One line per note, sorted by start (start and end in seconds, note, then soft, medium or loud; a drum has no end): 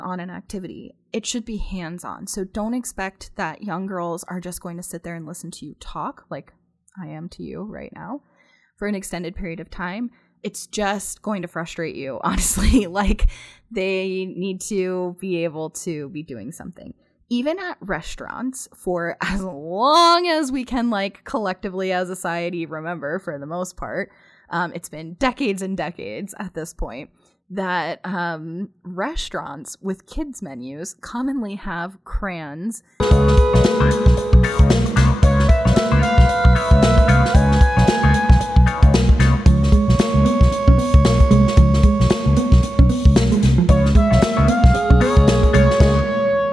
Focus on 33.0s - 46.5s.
33.00 34.93 G#4 medium
33.00 34.96 B4 loud
33.00 muted clean electric guitar stroke soft
33.00 snare soft
33.11 33.33 C#2 loud
33.11 33.30 B3 medium
33.11 33.31 D#4 medium
33.11 33.31 F4 loud
33.11 33.31 C#5 loud
33.11 kick loud
33.11 closed hi-hat loud
33.27 snare soft
33.37 muted clean electric guitar stroke soft
33.37 kick loud
33.37 closed hi-hat medium
33.53 33.63 B1 loud
33.53 33.64 B3 soft
33.53 33.64 D#4 medium
33.53 33.64 F4 medium
33.53 33.64 C#5 medium
33.53 snare soft
33.64 muted clean electric guitar stroke soft
33.64 snare loud
33.64 closed hi-hat loud
33.80 33.89 C#2 medium
33.80 33.89 B3 medium
33.80 33.90 D#4 medium
33.80 33.90 F4 medium
33.80 33.90 C#5 medium
33.90 muted clean electric guitar stroke soft
33.90 closed hi-hat medium
34.06 34.15 B1 medium
34.06 muted clean electric guitar stroke soft
34.06 kick loud
34.06 snare soft
34.17 muted clean electric guitar stroke soft
34.17 closed hi-hat medium
34.33 34.42 B1 medium
34.33 muted clean electric guitar stroke soft
34.33 kick loud
34.43 34.59 B3 medium
34.43 34.59 D#4 medium
34.43 34.59 F4 medium
34.43 34.58 C#5 medium
34.43 open hi-hat medium
34.59 34.70 C#2 medium
34.59 34.71 B3 medium
34.59 34.71 D#4 medium
34.59 34.71 F4 medium
34.59 34.70 C#5 medium
34.59 kick medium
34.59 closed hi-hat medium
34.70 34.83 B1 loud
34.70 snare loud
34.70 closed hi-hat medium
34.86 muted clean electric guitar stroke soft
34.86 closed hi-hat medium
34.96 35.10 C2 loud
34.96 35.18 B3 medium
34.96 35.12 D#4 medium
34.96 35.12 F4 loud
34.96 35.11 C#5 loud
34.96 snare soft
34.96 closed hi-hat medium
35.12 muted clean electric guitar stroke soft
35.22 35.45 C#2 loud
35.22 35.42 B3 medium
35.22 35.42 D#4 medium
35.22 35.42 F4 loud
35.22 39.15 B4 medium
35.22 35.43 C#5 loud
35.22 35.48 C#5 loud
35.22 kick loud
35.22 closed hi-hat loud
35.39 snare soft
35.49 35.61 E5 medium
35.49 muted clean electric guitar stroke medium
35.49 kick loud
35.49 closed hi-hat medium
35.65 35.74 B1 loud
35.65 35.75 B3 soft
35.65 35.75 D#4 soft
35.65 35.75 F4 medium
35.65 35.76 C#5 medium
35.65 snare soft
35.75 35.87 E5 medium
35.75 muted clean electric guitar stroke soft
35.75 snare loud
35.75 closed hi-hat medium
35.92 36.01 C#2 medium
35.92 36.01 B3 medium
35.92 36.01 D#4 medium
35.92 36.02 F4 medium
35.92 36.02 C#5 medium
36.01 36.55 F5 loud
36.01 closed hi-hat medium
36.18 36.27 B1 medium
36.18 muted clean electric guitar stroke medium
36.18 kick medium
36.18 snare soft
36.29 muted clean electric guitar stroke soft
36.29 closed hi-hat medium
36.44 36.54 B1 loud
36.44 muted clean electric guitar stroke soft
36.44 kick medium
36.53 36.71 B3 medium
36.53 36.70 D#4 medium
36.53 36.70 F4 medium
36.53 36.70 C#5 medium
36.53 37.08 E5 loud
36.53 open hi-hat medium
36.71 36.82 C#2 medium
36.71 36.83 B3 medium
36.71 36.83 D#4 medium
36.71 36.82 F4 medium
36.71 36.82 C#5 medium
36.71 kick loud
36.71 closed hi-hat medium
36.82 36.95 B1 loud
36.82 snare loud
36.82 closed hi-hat medium
36.98 muted clean electric guitar stroke medium
36.98 kick loud
36.98 closed hi-hat medium
37.06 37.21 C2 loud
37.06 37.27 B3 medium
37.06 37.23 D#4 medium
37.06 37.23 F4 medium
37.06 37.23 C#5 medium
37.06 37.35 F5 loud
37.06 closed hi-hat medium
37.24 muted clean electric guitar stroke medium
37.24 snare soft
37.33 37.57 C#2 loud
37.33 37.54 B3 medium
37.33 37.54 D#4 medium
37.33 37.54 F4 medium
37.33 37.54 C#5 medium
37.33 39.19 G#5 loud
37.33 kick loud
37.33 closed hi-hat loud
37.52 snare soft
37.61 muted clean electric guitar stroke soft
37.61 kick loud
37.61 closed hi-hat medium
37.77 37.86 B1 medium
37.77 37.87 B3 medium
37.77 37.87 D#4 medium
37.77 37.87 F4 soft
37.77 37.88 C#5 medium
37.77 snare soft
37.87 muted clean electric guitar stroke soft
37.87 snare loud
37.87 closed hi-hat medium
38.03 38.12 C#2 medium
38.03 38.13 B3 medium
38.03 38.13 D#4 medium
38.03 38.14 F4 medium
38.03 38.14 C#5 medium
38.14 muted clean electric guitar stroke soft
38.14 closed hi-hat medium
38.29 38.39 B1 medium
38.29 muted clean electric guitar stroke medium
38.29 kick loud
38.29 snare soft
38.40 muted clean electric guitar stroke soft
38.40 closed hi-hat medium
38.56 38.65 B1 medium
38.56 muted clean electric guitar stroke soft
38.56 kick medium
38.66 38.82 B3 medium
38.66 38.82 D#4 medium
38.66 38.82 F4 medium
38.66 38.81 C#5 medium
38.66 closed hi-hat medium
38.82 38.93 C#2 medium
38.82 38.92 B3 medium
38.82 38.93 D#4 medium
38.82 38.93 F4 medium
38.82 38.93 C#5 medium
38.82 kick loud
38.82 closed hi-hat soft
38.93 39.06 B1 loud
38.93 muted clean electric guitar stroke soft
38.93 snare loud
38.93 closed hi-hat loud
39.09 kick loud
39.19 39.33 C2 loud
39.19 39.36 B3 medium
39.19 39.35 D#4 medium
39.19 39.35 F4 medium
39.19 39.35 C#5 medium
39.19 snare soft
39.19 closed hi-hat medium
39.36 muted clean electric guitar stroke medium
39.46 39.68 C#2 loud
39.46 39.58 F3 medium
39.46 43.38 C#5 loud
39.46 kick loud
39.46 closed hi-hat loud
39.63 snare soft
39.72 39.85 G#3 medium
39.72 kick loud
39.72 closed hi-hat medium
39.88 39.97 B1 loud
39.88 muted clean electric guitar stroke soft
39.88 snare soft
39.99 snare loud
39.99 closed hi-hat loud
40.14 40.23 C#2 medium
40.25 40.38 B3 medium
40.25 closed hi-hat medium
40.41 40.50 B1 medium
40.41 kick medium
40.41 snare soft
40.51 muted fingered electric bass stroke soft
40.51 muted clean electric guitar stroke soft
40.51 closed hi-hat medium
40.68 40.77 B1 loud
40.68 40.76 C#4 medium
40.68 kick medium
40.78 40.90 B3 medium
40.78 open hi-hat medium
40.94 41.04 C#2 medium
40.94 kick loud
40.94 closed hi-hat medium
41.04 41.17 B1 medium
41.04 snare loud
41.04 closed hi-hat loud
41.20 kick loud
41.20 closed hi-hat medium
41.31 41.44 C2 loud
41.31 41.43 G#3 medium
41.31 closed hi-hat medium
41.47 snare soft
41.57 41.80 C#2 loud
41.57 41.70 F3 medium
41.57 kick loud
41.57 closed hi-hat loud
41.73 snare soft
41.83 41.96 G#3 medium
41.83 kick medium
41.83 closed hi-hat medium
42.00 42.08 B1 loud
42.00 muted clean electric guitar stroke soft
42.00 snare soft
42.10 muted fingered electric bass stroke soft
42.10 snare loud
42.10 closed hi-hat loud
42.26 42.35 C#2 medium
42.36 42.49 B3 medium
42.36 closed hi-hat medium
42.52 42.61 B1 medium
42.52 kick medium
42.52 snare soft
42.63 muted clean electric guitar stroke soft
42.63 closed hi-hat medium
42.79 42.88 B1 medium
42.79 42.87 C#4 medium
42.79 kick medium
42.89 43.02 B3 medium
42.89 open hi-hat medium
43.05 43.16 C#2 medium
43.05 kick loud
43.16 43.29 B1 medium
43.16 snare loud
43.16 closed hi-hat medium
43.32 43.40 G#3 medium
43.32 closed hi-hat medium
43.42 43.56 C2 medium
43.42 muted clean electric guitar stroke soft
43.42 snare soft
43.42 closed hi-hat medium
43.58 43.66 F3 medium
43.69 43.91 C#2 loud
43.69 43.81 F3 medium
43.69 43.88 B3 medium
43.69 43.88 D#4 medium
43.69 43.89 F4 medium
43.69 43.89 C#5 loud
43.69 43.82 C#5 loud
43.69 kick loud
43.69 closed hi-hat loud
43.85 snare soft
43.95 44.07 G#3 medium
43.95 44.50 E5 loud
43.95 muted clean electric guitar stroke soft
43.95 kick loud
43.95 closed hi-hat medium
44.11 44.20 B1 loud
44.11 44.21 B3 medium
44.11 44.21 D#4 medium
44.11 44.21 F4 medium
44.11 44.21 C#5 medium
44.11 muted clean electric guitar stroke medium
44.11 snare soft
44.22 muted clean electric guitar stroke soft
44.22 snare loud
44.22 closed hi-hat medium
44.37 44.47 C#2 medium
44.37 44.47 B3 medium
44.37 44.47 D#4 medium
44.37 44.47 F4 medium
44.37 44.47 C#5 medium
44.48 44.60 B3 medium
44.48 45.01 F5 loud
44.48 closed hi-hat medium
44.64 44.73 B1 loud
44.64 muted clean electric guitar stroke medium
44.64 kick medium
44.64 snare soft
44.74 45.78 G#4 loud
44.74 muted clean electric guitar stroke soft
44.74 muted fingered electric bass stroke medium
44.74 closed hi-hat medium
44.90 44.99 B1 medium
44.90 44.98 C#4 medium
44.90 muted clean electric guitar stroke soft
44.90 kick medium
45.00 45.16 B3 medium
45.00 45.13 B3 medium
45.00 45.16 D#4 medium
45.00 45.15 F4 medium
45.00 45.50 C#5 loud
45.00 45.15 C#5 medium
45.00 open hi-hat medium
45.16 45.28 C#2 loud
45.16 45.28 B3 medium
45.16 45.28 D#4 medium
45.16 45.28 F4 medium
45.16 45.28 C#5 medium
45.16 kick loud
45.16 closed hi-hat medium
45.28 45.41 B1 medium
45.28 snare loud
45.28 closed hi-hat medium
45.43 muted clean electric guitar stroke soft
45.43 kick medium
45.43 closed hi-hat soft
45.53 45.67 C2 loud
45.53 45.66 G#3 medium
45.53 45.73 B3 medium
45.53 45.69 D#4 medium
45.53 45.69 F4 medium
45.53 46.52 C#5 loud
45.53 45.69 C#5 loud
45.53 closed hi-hat medium
45.70 muted clean electric guitar stroke soft
45.70 snare soft
45.80 45.99 C#2 loud
45.80 45.99 B3 loud
45.80 45.99 D#4 loud
45.80 45.99 F4 loud
45.80 45.94 G#4 medium
45.80 45.99 C#5 loud
45.80 kick loud
45.80 snare loud
45.80 crash medium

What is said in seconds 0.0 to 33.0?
on an activity, it should be hands on. So don't expect that young girls are just going to sit there and listen to you talk, like I am to you right now, for an extended period of time. It's just going to frustrate you, honestly. like they need to be able to be doing something. Even at restaurants, for as long as we can, like collectively as a society, remember for the most part, um, it's been decades and decades at this point that um, restaurants with kids menus commonly have crayons